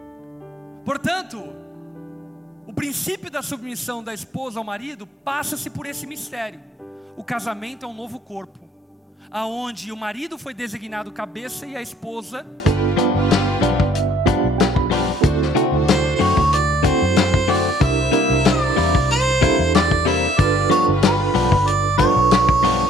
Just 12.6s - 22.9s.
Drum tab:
HH |x-x-x-x-x-x-x-o-|x-x-x-o-x-x-x-o-|x-x-x-o-x-x-x-o-|x-x-x-o-x-x-x-o-|
SD |----o-------o---|-o--o-------o---|----o-------o---|----o-------o---|
BD |o------o--o--o--|o------o--o--o--|o------o--o--o--|o------o--o--o--|